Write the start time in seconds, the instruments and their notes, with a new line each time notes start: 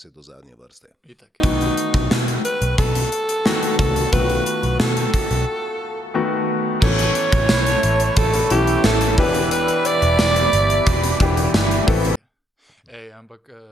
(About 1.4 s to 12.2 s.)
Already playing: alto saxophone D#4
1.42 picked electric bass B1, grand piano D#3 A3 B3 F#4, kick, closed hi-hat
1.61 closed hi-hat
1.77 closed hi-hat
1.94 picked electric bass B1, kick, closed hi-hat
2.11 picked electric bass B2, snare
2.28 closed hi-hat
2.44 alto saxophone B4, closed hi-hat
2.61 picked electric bass B1, closed hi-hat
2.78 picked electric bass B1, alto saxophone A4, kick, closed hi-hat
2.95 closed hi-hat
3.12 closed hi-hat
3.29 closed hi-hat
3.45 grand piano D#3 A3 B3 F#4, snare
3.63 closed hi-hat
3.79 picked electric bass C2, alto saxophone A4, kick, closed hi-hat
3.96 closed hi-hat
4.12 picked electric bass B1, grand piano D#3 A3 B3 F4, alto saxophone B4, kick, closed hi-hat
4.20 grand piano F#4
4.30 closed hi-hat
4.46 closed hi-hat
4.63 picked electric bass B1, closed hi-hat
4.80 picked electric bass B2, alto saxophone A4, snare
4.97 closed hi-hat
5.14 kick, closed hi-hat
5.31 picked electric bass B1, closed hi-hat
6.14 grand piano D#3 A3 B3 F#4
6.81 picked electric bass A1, overdriven electric guitar A2 E3 A3, grand piano E3 B3 C#4 A4, analog synth pad A4 C#5 E5 B5, alto saxophone C#5, kick, crash
6.99 closed hi-hat
7.15 closed hi-hat
7.32 picked electric bass A1, kick, closed hi-hat
7.49 picked electric bass B1, overdriven electric guitar A2 E3 A3, snare, tambourine
7.66 closed hi-hat
7.83 picked electric bass A1, closed hi-hat
8.00 closed hi-hat
8.16 picked electric bass A1, overdriven electric guitar A2 E3 A3, alto saxophone A4, kick, closed hi-hat
8.34 closed hi-hat
8.50 picked electric bass B1, grand piano E3 B3 C#4 E4, alto saxophone G4, closed hi-hat
8.67 closed hi-hat
8.84 picked electric bass A1, alto saxophone A4, snare, tambourine
9.01 closed hi-hat
9.17 picked electric bass E1, overdriven electric guitar E2 B2 E3, grand piano E3 B3 D4 G4, analog synth pad G4 D5, alto saxophone B4, kick, open hi-hat
9.35 closed hi-hat
9.51 alto saxophone B4, closed hi-hat
9.68 closed hi-hat
9.85 alto saxophone D5, closed hi-hat
10.02 picked electric bass E1, closed hi-hat
10.19 picked electric bass E1, snare, tambourine
10.36 closed hi-hat
10.53 picked electric bass G1, closed hi-hat
10.70 closed hi-hat
10.86 picked electric bass E1, overdriven electric guitar E2 B2 E3, kick, closed hi-hat
11.04 closed hi-hat
11.20 picked electric bass E1, grand piano E3 B3 D4 G4, kick, closed hi-hat
11.37 closed hi-hat
11.54 picked electric bass G1, snare, tambourine
11.71 closed hi-hat
11.87 picked electric bass A1, overdriven electric guitar A2 E3 A3, grand piano E3 B3 C4 A4, analog synth pad A4 B4 E5, kick, open hi-hat
12.05 closed hi-hat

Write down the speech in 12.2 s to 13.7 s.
je. Ej, ampak